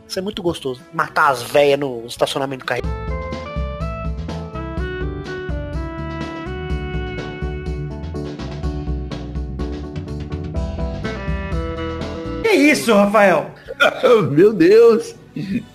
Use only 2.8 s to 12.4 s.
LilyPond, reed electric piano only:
<<
  \new Staff \with { instrumentName = "Reed electric piano" } { \time 4/4 \key e \minor \tempo 4 = 124 r1 | r1 | r2 r8 a''8 \tuplet 3/2 { fis''4 e''8 } | r1 |
r1 | }
  \new Staff \with { instrumentName = "Reed electric piano" } { \time 4/4 \key e \minor <e a c' c''>8 <e a c' a'>8 <e a c' a'>8 <e a c' a'>8 <e a c' b'>8 <e a c' a'>8 <e a c' a'>8 <e a c' a'>8 | <d fis b fis'>8 <d fis b fis'>8 <d fis b fis'>8 <d fis b e'>8 <d fis b fis'>8 <d fis b fis'>8 <d fis b fis'>8 <d fis b fis'>8 | <d fis a fis'>8 <d fis a fis'>8 <d fis a a'>8 <d fis a fis'>8 <d fis a fis'>8 <d fis a e'>8 <d fis a fis'>8 <d fis a fis'>8 | <d fis a fis'>8 <d fis a fis'>8 <d fis a fis'>8 <d fis a fis'>8 <d fis a fis'>8 <d fis a fis'>8 <d fis a fis'>8 <d fis a fis'>8 |
<g b e'>8 <g b e'>8 <g b e'>8 <g b e'>8 <g b e'>8 <g b e'>8 <g b e'>8 <g b d'>8 | }
>>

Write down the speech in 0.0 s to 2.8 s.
Isso é muito gostoso. Matar as velhas no estacionamento do carro.